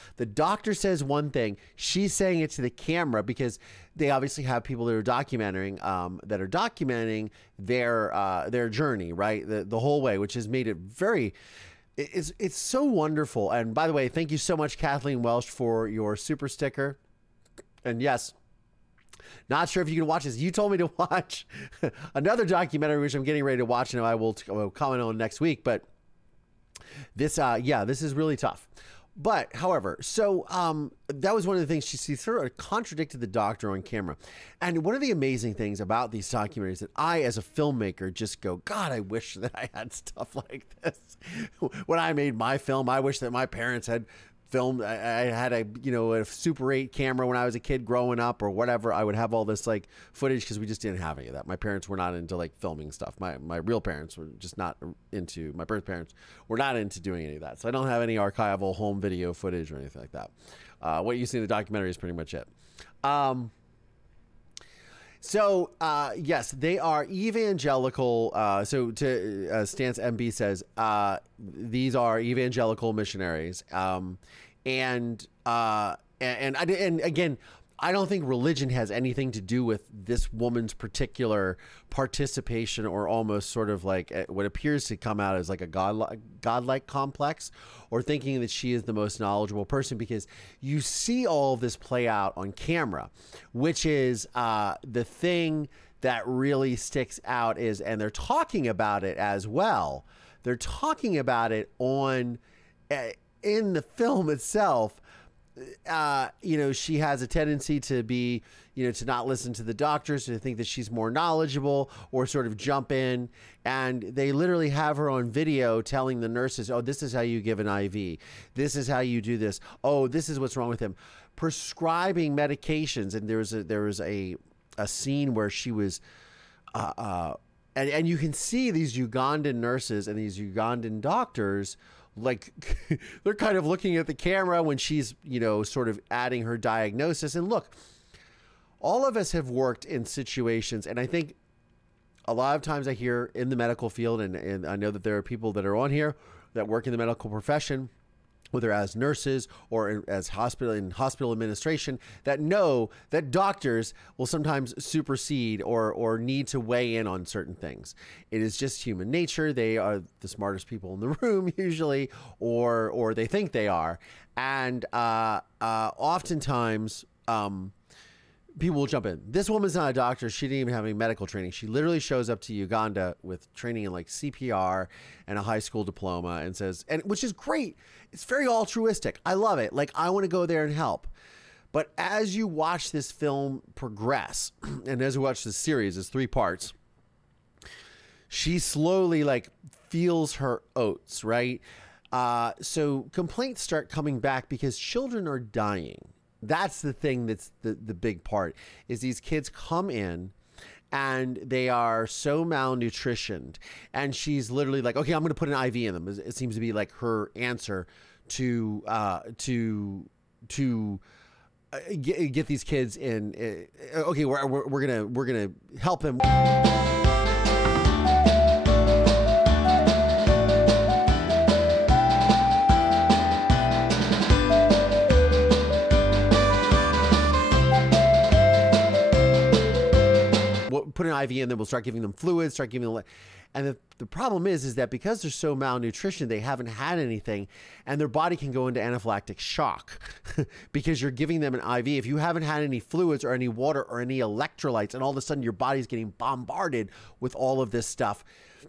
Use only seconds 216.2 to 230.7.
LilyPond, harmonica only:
\new Staff \with { instrumentName = "Harmonica" } { \time 4/4 \key g \major \tempo 4 = 149 r4 e'4 g'8 a'8 g'4 | r1 | r1 | r1 |
r1 | r1 | r4 d''8 b'8 d''8 b'8 d''8 c''8~ | c''16 r2. r8. |
r1 | }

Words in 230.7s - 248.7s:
We'll put an IV in them. We'll start giving them fluids. Start giving them. And the, the problem is, is that because they're so malnutrition, they haven't had anything, and their body can go into anaphylactic shock because you're giving them an IV. If you haven't had any fluids or any water or any electrolytes, and all of a sudden your body's getting bombarded with all of this stuff,